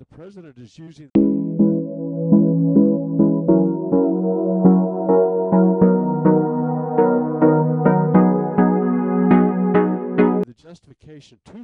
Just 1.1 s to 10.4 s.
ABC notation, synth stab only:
X:1
M:4/4
L:1/16
Q:1/4=103
K:C#dor
V:1 name="Synth stab"
[G,CEB]3 [G,CEB] z4 [G,CEB] z2 [G,CEB] z2 [G,CEB] z | [F,CEA]3 [F,CEA] z4 [F,CEA] z2 [F,CEA] z2 [F,CEA] z | [F,B,DA]3 [F,B,DA] z4 [F,B,DA] z2 [F,B,DA] z2 [F,B,DA] z | [F,B,DG]3 [F,B,DG] z4 [F,B,DG] z2 [F,B,DG] z2 [F,B,DG] z |]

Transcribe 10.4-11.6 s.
the justification, two